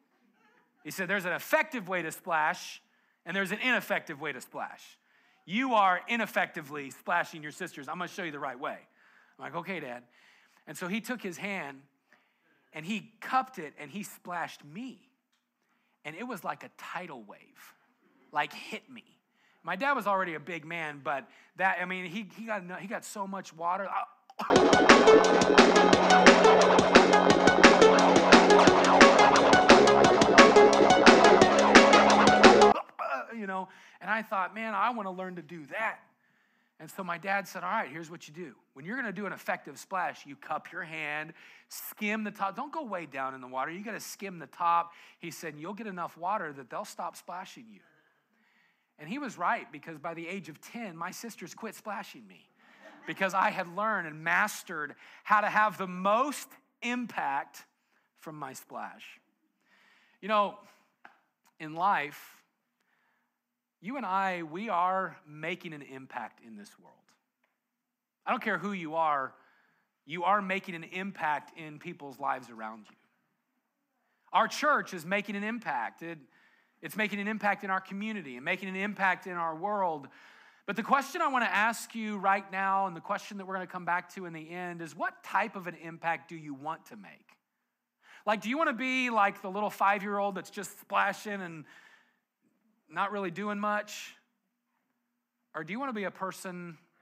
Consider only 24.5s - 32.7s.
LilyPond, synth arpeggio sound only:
\new Staff \with { instrumentName = "Synth arpeggio sound" } { \time 4/4 \key fis \minor \tempo 4 = 175 fis'8 fis''8 cis''8 a'8 r4 fis'8 gis'8 | fis'8 fis''8 cis''8 a'8 r4 fis'8 gis'8 | fis'8 fis''8 cis''8 a'8 r4 fis'8 gis'8 | fis'8 r8 cis''8 gis'8 r8 fis''8 fis'8 gis'8 |
fis'8 r8 cis''8 gis'8 r8 fis''8 fis'8 gis'8 | fis'8 r8 cis''8 gis'8 r8 fis''8 fis'8 gis'8 | }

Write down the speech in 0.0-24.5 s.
He said, There's an effective way to splash, and there's an ineffective way to splash. You are ineffectively splashing your sisters. I'm going to show you the right way. I'm like, Okay, Dad. And so he took his hand and he cupped it and he splashed me. And it was like a tidal wave, like hit me. My dad was already a big man, but that, I mean, he, he, got, he got so much water,